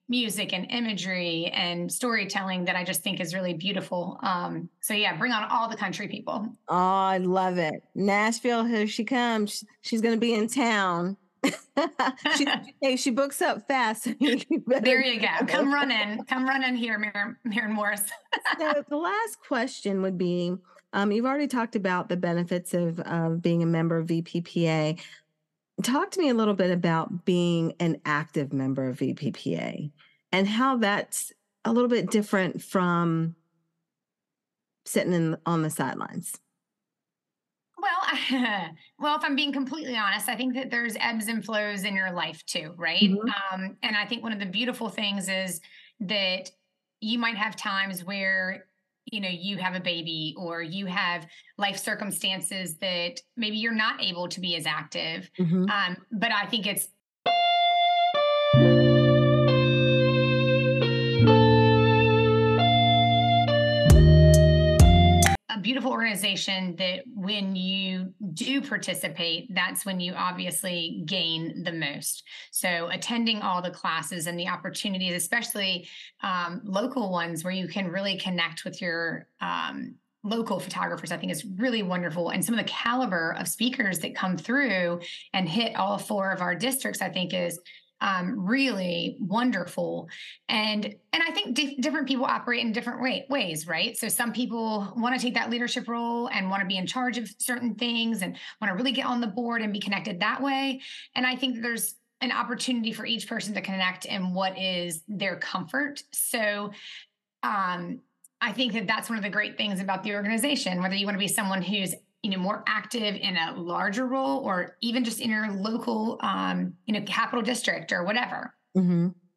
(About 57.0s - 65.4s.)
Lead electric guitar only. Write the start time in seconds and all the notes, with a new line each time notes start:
57.27 F5
58.15 D5
59.48 C5
60.82 A#4
61.27 A4
62.59 F5
63.48 D5
63.91 D#5
64.81 F5
65.25 G5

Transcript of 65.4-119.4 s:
a beautiful organization that when you do participate that's when you obviously gain the most so attending all the classes and the opportunities especially um, local ones where you can really connect with your um, local photographers i think is really wonderful. And some of the caliber of speakers that come through and hit all four of our districts i think is um, really wonderful. And and i think di- different people operate in different way- ways right? So some people want to take that leadership role and want to be in charge of certain things and want to really get on the board and be connected that way. And i think there's an opportunity for each person to connect in what is their comfort. So um, I think that that's one of the great things about the organization, whether you want to be someone who's you know more active in a larger role or even just in your local um, you know capital district or whatever. Mm-hmm.